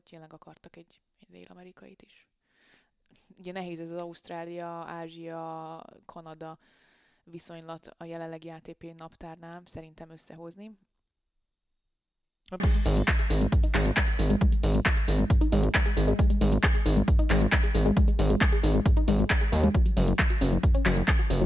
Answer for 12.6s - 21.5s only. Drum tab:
CC |x---------------|----------------|----------------|----------------|
HH |xxoxxxoxxxoxxxox|xxoxxxoxxxoxxxox|xxoxxxoxxxoxxxox|xxoxxxoxxxoxxxox|
CP |----x-----x-x---|----x-------x---|----x-----x-x---|----x-------x---|
BD |o---o---o---o---|o---o---o---o---|o---o---o---o---|o---o---o---o---|

CC |----------------|
HH |xxoxxxoxxxoxxxox|
CP |----x-----x-x---|
BD |o---o---o---o---|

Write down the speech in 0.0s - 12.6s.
tényleg akartak egy, egy dél-amerikait is. Ugye nehéz ez az Ausztrália, Ázsia, Kanada viszonylat a jelenlegi ATP naptárnál szerintem összehozni. Hát